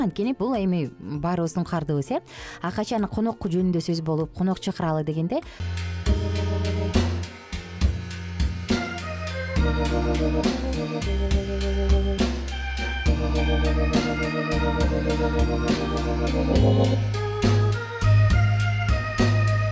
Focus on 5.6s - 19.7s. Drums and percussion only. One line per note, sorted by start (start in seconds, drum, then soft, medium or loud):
5.77 ride medium
6.06 kick loud
6.06 ride medium
6.35 ride medium
6.65 ride medium
6.94 snare loud
6.94 ride medium
7.23 ride medium
7.52 ride medium
7.81 kick loud
7.81 ride medium
8.10 ride medium
8.40 kick medium
8.40 ride medium
8.69 snare medium
8.69 ride medium
8.98 ride medium
9.27 ride medium
9.56 kick loud
9.56 ride medium
9.85 ride medium
10.14 ride medium
10.43 snare loud
10.43 ride medium
10.73 ride medium
11.02 ride medium
11.31 kick loud
11.31 ride medium
11.61 ride medium
11.89 kick medium
11.89 ride medium
12.19 snare loud
12.19 ride medium
12.48 ride medium
12.77 snare soft
12.77 ride medium
13.06 kick loud
13.06 ride medium
13.35 ride medium
13.64 ride medium
13.93 snare loud
13.93 ride medium
14.23 ride medium
14.51 ride medium
14.80 kick loud
14.80 ride medium
15.10 ride medium
15.39 kick medium
15.39 ride medium
15.68 snare loud
15.68 ride medium
15.97 ride medium
16.27 ride medium
16.55 kick loud
16.55 ride medium
16.84 ride medium
17.14 ride medium
17.42 snare loud
17.42 ride medium
17.72 ride medium
18.01 ride medium
18.30 kick loud
18.30 ride medium
18.60 ride medium
18.88 kick medium
18.88 snare soft
18.88 ride medium
19.18 snare loud
19.18 ride medium
19.47 ride medium